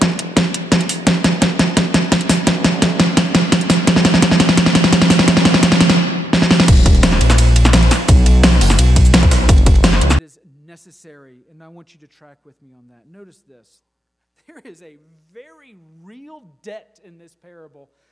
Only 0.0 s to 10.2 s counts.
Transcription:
0.00 0.18 A#1 loud
0.00 kick loud
0.00 snare medium
0.00 closed hi-hat medium
0.19 0.38 F1 medium
0.19 closed hi-hat medium
0.36 0.62 G#1 medium
0.36 kick loud
0.36 snare medium
0.36 closed hi-hat medium
0.54 closed hi-hat medium
0.63 1.05 F1 loud
0.72 kick medium
0.72 snare medium
0.72 closed hi-hat medium
0.81 closed hi-hat soft
0.89 open hi-hat medium
1.07 1.58 D#1 medium
1.07 kick medium
1.07 snare medium
1.07 closed hi-hat medium
1.24 snare medium
1.24 closed hi-hat medium
1.42 kick loud
1.42 snare medium
1.42 closed hi-hat medium
1.59 2.28 A#1 medium
1.59 snare medium
1.59 closed hi-hat medium
1.77 kick loud
1.77 snare medium
1.77 closed hi-hat medium
1.94 snare medium
1.94 closed hi-hat medium
2.12 kick loud
2.12 snare medium
2.12 closed hi-hat medium
2.21 closed hi-hat soft
2.29 snare medium
2.29 open hi-hat medium
2.47 2.98 B1 loud
2.47 kick loud
2.47 snare medium
2.47 closed hi-hat medium
2.64 snare medium
2.64 closed hi-hat medium
2.82 kick loud
2.82 snare medium
2.82 closed hi-hat medium
3.00 3.15 F#1 medium
3.00 snare medium
3.00 closed hi-hat medium
3.17 3.86 B1 medium
3.17 kick loud
3.17 snare medium
3.17 closed hi-hat medium
3.35 snare medium
3.35 closed hi-hat medium
3.52 kick loud
3.52 snare medium
3.52 closed hi-hat medium
3.61 closed hi-hat soft
3.70 snare medium
3.70 open hi-hat medium
3.87 4.39 F#1 loud
3.87 kick loud
3.87 snare medium
3.87 closed hi-hat loud
3.96 snare medium
4.05 snare medium
4.05 closed hi-hat medium
4.14 snare medium
4.22 kick loud
4.22 snare medium
4.22 closed hi-hat loud
4.31 snare medium
4.40 5.26 C#2 medium
4.40 snare medium
4.40 closed hi-hat medium
4.49 snare medium
4.57 kick loud
4.57 snare loud
4.57 closed hi-hat loud
4.66 snare medium
4.75 snare loud
4.75 closed hi-hat medium
4.84 snare medium
4.93 kick loud
4.93 snare loud
4.93 closed hi-hat loud
5.02 snare medium
5.02 closed hi-hat soft
5.10 snare loud
5.10 open hi-hat medium
5.19 snare medium
5.28 5.79 A#1 loud
5.28 kick loud
5.28 snare loud
5.28 closed hi-hat loud
5.37 snare medium
5.45 snare loud
5.45 closed hi-hat medium
5.54 snare medium
5.63 kick loud
5.63 snare loud
5.63 closed hi-hat loud
5.72 snare medium
5.72 closed hi-hat soft
5.80 5.98 F1 medium
5.80 snare loud
5.80 closed hi-hat medium
5.89 snare medium
5.89 closed hi-hat soft
6.33 snare medium
6.42 snare medium
6.51 snare medium
6.60 snare medium
6.68 7.19 D#1 loud
6.68 kick loud
6.68 closed hi-hat loud
6.68 crash loud
6.68 ride medium
6.68 shaker soft
6.77 ride soft
6.86 kick loud
6.86 closed hi-hat medium
6.86 ride medium
6.95 ride soft
7.03 snare loud
7.03 closed hi-hat loud
7.03 ride medium
7.03 shaker soft
7.12 snare soft
7.21 7.90 A#1 medium
7.21 closed hi-hat medium
7.21 ride medium
7.30 snare medium
7.30 snare soft
7.30 shaker medium
7.38 closed hi-hat loud
7.38 ride medium
7.38 shaker soft
7.56 closed hi-hat medium
7.56 ride medium
7.65 snare medium
7.65 shaker medium
7.73 snare loud
7.73 closed hi-hat loud
7.73 ride medium
7.73 shaker soft
7.83 closed hi-hat soft
7.91 snare soft
7.91 open hi-hat medium
7.91 ride medium
8.08 8.60 B1 loud
8.08 kick loud
8.08 closed hi-hat medium
8.08 ride medium
8.08 shaker soft
8.26 closed hi-hat medium
8.26 ride medium
8.44 snare loud
8.44 closed hi-hat medium
8.44 ride medium
8.44 shaker soft
8.61 8.77 F#1 medium
8.61 closed hi-hat medium
8.61 open hi-hat medium
8.70 snare soft
8.70 shaker medium
8.79 9.47 B1 medium
8.79 closed hi-hat loud
8.79 ride medium
8.79 shaker soft
8.96 kick medium
8.96 closed hi-hat medium
8.96 ride medium
9.05 shaker medium
9.14 snare loud
9.14 closed hi-hat medium
9.14 ride medium
9.14 shaker soft
9.23 kick loud
9.23 closed hi-hat soft
9.31 snare medium
9.31 open hi-hat medium
9.31 ride medium
9.49 10.00 F#1 loud
9.49 kick loud
9.49 closed hi-hat medium
9.49 ride medium
9.49 shaker soft
9.58 ride soft
9.66 kick loud
9.66 closed hi-hat medium
9.66 ride medium
9.76 ride soft
9.84 snare loud
9.84 closed hi-hat medium
9.84 ride medium
9.84 shaker soft
9.93 snare soft
10.01 10.19 C#2 medium
10.01 closed hi-hat medium
10.10 snare soft
10.10 shaker medium

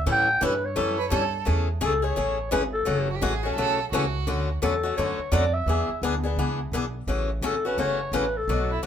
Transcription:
0.06 0.40 A2 medium
0.06 0.27 E3 medium
0.06 0.27 G3 medium
0.06 0.27 C#4 medium
0.06 0.28 E4 medium
0.06 0.27 A4 medium
0.12 0.42 G5 loud
0.41 0.75 G2 loud
0.41 0.52 E3 medium
0.41 0.53 G3 medium
0.41 0.53 C#4 medium
0.41 0.53 E4 loud
0.41 0.53 A4 medium
0.41 0.67 B4 medium
0.65 1.34 C#5 loud
0.76 1.11 F#2 medium
0.76 0.97 E3 medium
0.76 0.97 G3 medium
0.76 0.97 C#4 medium
0.76 0.97 E4 medium
0.76 0.97 A4 medium
0.98 1.10 B4 loud
1.10 1.45 G2 medium
1.10 1.22 E3 medium
1.10 1.22 G3 medium
1.10 1.22 C#4 loud
1.10 1.23 E4 medium
1.10 1.44 A4 medium
1.10 1.22 A4 loud
1.45 1.81 E2 medium
1.45 1.67 C#3 medium
1.45 1.67 E3 medium
1.45 1.67 A3 medium
1.45 1.67 C#4 medium
1.45 1.67 G#4 medium
1.81 2.16 C#2 medium
1.81 1.92 C#3 medium
1.81 1.92 E3 medium
1.81 1.92 A3 medium
1.81 1.92 C#4 medium
1.81 1.93 G#4 medium
1.81 2.05 A4 medium
2.02 2.16 A3 soft
2.02 2.15 C#4 soft
2.02 2.15 G#4 medium
2.02 2.51 C#5 loud
2.16 2.51 A1 medium
2.16 2.37 C#3 medium
2.16 2.37 E3 medium
2.16 2.38 A3 medium
2.16 2.37 C#4 medium
2.16 2.38 G#4 medium
2.51 2.86 G#1 medium
2.51 2.62 C#3 medium
2.51 2.63 E3 medium
2.51 2.63 A3 medium
2.51 2.63 C#4 medium
2.51 2.63 G#4 loud
2.51 2.62 B4 medium
2.73 3.18 A4 medium
2.85 3.21 F#1 medium
2.85 3.07 C#3 medium
2.85 3.07 E3 medium
2.85 3.07 A3 medium
2.85 3.07 C#4 medium
2.85 3.08 F#4 medium
3.10 3.17 F#4 medium
3.15 3.24 G4 medium
3.22 3.56 A1 medium
3.22 3.33 C#3 medium
3.22 3.33 E3 medium
3.22 3.33 A3 loud
3.22 3.33 C#4 medium
3.22 3.33 F#4 medium
3.22 3.55 G#4 medium
3.43 3.57 A3 soft
3.43 3.57 C#4 medium
3.43 3.56 F#4 medium
3.55 3.90 B1 medium
3.55 3.78 C#3 medium
3.55 3.78 E3 medium
3.55 3.78 A3 medium
3.55 3.78 C#4 medium
3.55 3.79 F#4 medium
3.55 3.89 A4 loud
3.92 4.26 C#2 medium
3.92 4.03 C#3 medium
3.92 4.04 E3 medium
3.92 4.04 A3 medium
3.92 4.04 C#4 medium
3.92 4.51 F#4 medium
3.92 4.04 F#4 medium
4.27 4.61 D2 medium
4.27 4.48 D3 medium
4.27 4.48 F#3 medium
4.27 4.48 A3 medium
4.27 4.48 C#4 medium
4.27 4.49 F#4 medium
4.62 4.96 E2 medium
4.62 4.73 D3 medium
4.62 4.73 F#3 medium
4.62 4.73 A3 medium
4.62 4.73 C#4 medium
4.62 4.73 F#4 medium
4.62 4.96 A4 medium
4.83 4.97 A3 soft
4.83 4.97 C#4 soft
4.83 4.96 F#4 medium
4.96 5.18 F#2 medium
4.96 5.18 D3 medium
4.96 5.18 F#3 medium
4.96 5.19 A3 medium
4.96 5.19 C#4 medium
4.96 5.19 F#4 medium
4.96 5.34 C#5 loud
5.19 muted upright bass stroke soft
5.32 5.66 F2 medium
5.32 5.43 D3 medium
5.32 5.43 F#3 medium
5.32 5.44 A3 loud
5.32 5.43 C#4 medium
5.32 5.44 F#4 loud
5.32 5.55 D5 medium
5.53 6.02 E5 loud
5.66 5.87 E2 medium
5.66 5.88 E3 medium
5.66 5.89 B3 medium
5.66 5.89 D4 medium
5.66 5.89 G#4 medium
5.89 muted upright bass stroke soft
6.02 6.36 D2 medium
6.02 6.14 E3 medium
6.02 6.14 B3 medium
6.02 6.14 D4 loud
6.02 6.14 G#4 loud
6.24 6.38 B3 soft
6.24 6.37 D4 soft
6.24 6.37 G#4 medium
6.36 6.71 C#2 medium
6.36 6.59 E3 medium
6.36 6.59 B3 medium
6.36 6.59 D4 medium
6.36 6.59 G#4 medium
6.72 7.06 B1 medium
6.72 6.84 E3 medium
6.72 6.84 B3 medium
6.72 6.84 D4 medium
6.72 6.85 G#4 medium
7.07 7.41 A1 medium
7.07 7.29 C#3 medium
7.07 7.29 E3 medium
7.07 7.29 A3 medium
7.07 7.29 C#4 medium
7.07 7.29 F#4 medium
7.42 7.76 G#1 medium
7.42 7.54 C#3 medium
7.42 7.54 E3 medium
7.42 7.54 A3 medium
7.42 7.54 C#4 medium
7.42 7.54 F#4 loud
7.42 7.68 A4 medium
7.65 7.77 A3 soft
7.65 7.78 C#4 soft
7.65 7.77 F#4 medium
7.65 7.79 B4 medium
7.78 8.11 F#1 medium
7.78 7.99 C#3 medium
7.78 7.99 E3 medium
7.78 7.99 A3 medium
7.78 7.99 C#4 medium
7.78 7.99 F#4 medium
7.78 8.18 C#5 loud
8.12 8.46 A1 medium
8.12 8.24 C#3 medium
8.12 8.24 E3 medium
8.12 8.24 A3 medium
8.12 8.24 C#4 medium
8.12 8.24 F#4 loud
8.16 8.38 B4 medium
8.37 8.84 A4 medium
8.48 8.82 B1 medium
8.48 8.70 B2 medium
8.48 8.70 F#3 medium
8.48 8.70 A3 medium
8.48 8.70 D4 medium
8.48 8.70 F#4 medium
8.71 8.83 E4 medium
8.83 8.86 B2 medium
8.83 8.86 A3 medium
8.83 8.86 D4 loud

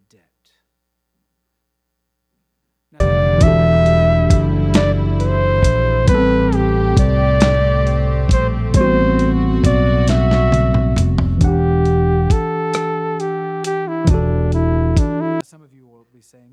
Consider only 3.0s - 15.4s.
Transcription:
3.00 3.37 F1 medium
3.00 6.04 D3 medium
3.00 3.35 E3 medium
3.00 6.03 G3 medium
3.00 3.37 D4 medium
3.00 3.40 G4 medium
3.00 3.44 D5 loud
3.00 3.38 F#5 medium
3.00 3.39 F#5 medium
3.38 6.02 E3 medium
3.38 6.04 D4 medium
3.38 kick loud
3.38 closed hi-hat medium
3.42 4.26 E1 loud
3.42 6.06 E4 medium
3.42 6.05 F#4 medium
3.42 4.48 E5 loud
3.47 6.07 A4 medium
3.86 closed hi-hat soft
4.30 5.64 F#1 medium
4.30 kick medium
4.30 closed hi-hat medium
4.74 4.91 D5 loud
4.74 snare loud
4.74 closed hi-hat medium
5.20 6.04 C5 loud
5.20 closed hi-hat soft
5.63 6.04 A#1 medium
5.63 kick medium
5.63 closed hi-hat medium
6.05 6.93 A1 loud
6.05 8.69 A2 medium
6.05 8.70 G3 medium
6.05 11.37 C4 medium
6.05 8.72 G4 medium
6.05 kick loud
6.05 closed hi-hat medium
6.09 11.37 A3 medium
6.09 6.16 B3 soft
6.09 6.56 B4 loud
6.15 8.75 C4 medium
6.15 8.74 A4 medium
6.53 6.98 G4 medium
6.53 closed hi-hat soft
6.97 8.30 C2 loud
6.97 8.27 D5 loud
6.97 kick medium
6.97 closed hi-hat medium
7.41 snare loud
7.41 closed hi-hat medium
7.87 closed hi-hat soft
8.29 8.70 A#1 medium
8.29 8.48 C5 medium
8.29 kick medium
8.29 closed hi-hat medium
8.71 9.60 A1 medium
8.71 11.35 A2 medium
8.71 11.37 G3 medium
8.71 11.38 F#4 medium
8.71 kick loud
8.71 closed hi-hat medium
8.76 8.82 B3 soft
8.76 9.33 C5 loud
8.81 11.42 C4 medium
8.81 11.40 F#4 medium
9.19 closed hi-hat soft
9.64 10.93 B1 medium
9.64 10.06 D5 medium
9.64 kick medium
9.64 closed hi-hat medium
10.08 11.05 E5 medium
10.08 snare medium
10.08 closed hi-hat medium
10.31 snare medium
10.52 closed hi-hat soft
10.52 high tom medium
10.74 mid tom medium
10.96 11.38 F1 medium
10.96 closed hi-hat medium
10.96 mid tom medium
11.18 floor tom loud
11.38 12.26 E1 medium
11.38 14.02 E3 medium
11.38 14.04 D4 medium
11.38 kick medium
11.38 closed hi-hat medium
11.44 12.33 G4 medium
11.44 14.07 G4 medium
11.44 14.05 F#5 medium
11.85 closed hi-hat soft
12.30 13.22 A4 medium
12.30 kick medium
12.30 closed hi-hat medium
12.74 cross-stick loud
12.74 closed hi-hat medium
13.20 13.64 G4 medium
13.20 closed hi-hat soft
13.64 13.89 G4 medium
13.64 closed hi-hat medium
13.88 14.11 E4 medium
14.05 14.93 E1 medium
14.05 15.41 E3 medium
14.05 15.41 D4 medium
14.05 kick medium
14.05 closed hi-hat medium
14.10 14.53 D4 medium
14.10 15.41 F#4 medium
14.14 15.41 A4 medium
14.52 15.00 E4 medium
14.52 closed hi-hat soft
14.97 15.22 D4 medium
14.97 kick medium
14.97 closed hi-hat medium
15.21 15.41 E4 medium

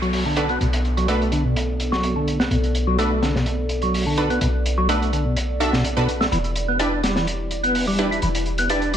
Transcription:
0.00 0.58 B1 medium
0.00 0.24 F#3 medium
0.00 6.28 B3 medium
0.00 6.28 A4 medium
0.00 8.96 D5 medium
0.00 closed hi-hat soft
0.00 downlifter medium
0.13 open hi-hat medium
0.26 0.48 D3 medium
0.36 1.06 D4 medium
0.36 1.06 F#4 medium
0.36 1.06 A4 medium
0.36 1.05 B4 medium
0.36 closed hi-hat medium
0.49 0.59 B3 medium
0.49 closed hi-hat soft
0.61 2.49 B1 medium
0.61 0.67 B2 medium
0.61 closed hi-hat medium
0.73 closed hi-hat medium
0.85 closed hi-hat soft
0.97 1.07 F#3 medium
0.97 closed hi-hat medium
1.08 1.31 A3 medium
1.08 1.20 D4 medium
1.08 1.20 F#4 medium
1.08 1.20 A4 medium
1.08 1.20 B4 loud
1.08 closed hi-hat medium
1.22 closed hi-hat soft
1.32 1.44 D3 medium
1.32 closed hi-hat medium
1.45 1.55 B2 medium
1.56 closed hi-hat medium
1.80 closed hi-hat medium
1.92 2.15 F#3 loud
1.92 snare soft
2.03 closed hi-hat medium
2.16 2.39 D3 medium
2.28 closed hi-hat medium
2.40 2.49 B3 medium
2.40 snare medium
2.51 4.39 B1 medium
2.51 2.57 B2 medium
2.51 closed hi-hat medium
2.64 closed hi-hat soft
2.75 closed hi-hat medium
2.87 2.97 F#3 medium
2.98 3.21 A3 loud
2.98 3.10 D4 medium
2.98 3.10 F#4 medium
2.98 3.10 A4 medium
2.98 3.10 B4 loud
2.98 closed hi-hat medium
3.22 3.34 D3 medium
3.22 snare soft
3.22 closed hi-hat medium
3.35 3.46 B2 medium
3.35 snare soft
3.46 closed hi-hat medium
3.69 closed hi-hat medium
3.82 4.05 F#3 loud
3.82 closed hi-hat soft
3.94 open hi-hat medium
4.06 4.29 D3 medium
4.17 4.86 D4 medium
4.17 4.86 F#4 medium
4.17 4.86 A4 medium
4.17 4.86 B4 loud
4.17 closed hi-hat medium
4.30 4.40 B3 medium
4.30 closed hi-hat soft
4.41 6.30 B1 medium
4.41 4.48 B2 medium
4.41 closed hi-hat medium
4.66 closed hi-hat medium
4.78 4.88 F#3 medium
4.89 5.12 A3 medium
4.89 5.01 D4 medium
4.89 5.01 F#4 medium
4.89 5.01 A4 medium
4.89 5.00 B4 loud
4.89 closed hi-hat medium
5.02 closed hi-hat soft
5.13 5.25 D3 medium
5.13 closed hi-hat medium
5.25 5.36 B2 medium
5.37 closed hi-hat medium
5.60 5.78 D4 medium
5.60 5.78 F#4 medium
5.60 5.78 A4 medium
5.60 5.78 E5 loud
5.60 closed hi-hat medium
5.73 5.84 B2 loud
5.73 snare soft
5.84 closed hi-hat medium
5.97 6.08 B2 loud
5.97 6.07 D4 medium
5.97 6.07 F#4 medium
5.97 6.07 A4 medium
5.97 6.07 B4 loud
6.09 closed hi-hat medium
6.21 6.26 A3 medium
6.21 snare soft
6.32 8.20 E1 medium
6.32 6.38 E3 medium
6.32 8.96 E4 medium
6.32 8.96 G4 medium
6.32 closed hi-hat medium
6.44 closed hi-hat soft
6.56 closed hi-hat medium
6.68 6.79 B3 medium
6.79 6.91 D4 loud
6.79 7.02 D4 medium
6.79 6.91 E4 medium
6.79 6.91 G4 medium
6.79 6.91 B4 loud
6.79 closed hi-hat medium
7.03 7.15 G3 medium
7.03 snare soft
7.03 closed hi-hat medium
7.16 7.27 E3 medium
7.16 snare soft
7.27 closed hi-hat medium
7.51 closed hi-hat medium
7.64 7.86 B3 loud
7.64 closed hi-hat soft
7.75 open hi-hat medium
7.88 8.10 G3 medium
7.98 8.67 D4 medium
7.98 8.67 E4 medium
7.98 8.67 G4 medium
7.98 8.67 B4 loud
7.98 closed hi-hat medium
8.11 8.21 E4 medium
8.11 closed hi-hat soft
8.22 8.96 E1 medium
8.22 8.29 E3 medium
8.22 closed hi-hat medium
8.35 closed hi-hat medium
8.46 closed hi-hat soft
8.58 8.69 B3 loud
8.58 closed hi-hat medium
8.70 8.82 D4 medium
8.70 8.93 D4 loud
8.70 8.82 E4 medium
8.70 8.82 G4 medium
8.70 8.82 B4 loud
8.70 closed hi-hat medium
8.82 closed hi-hat soft

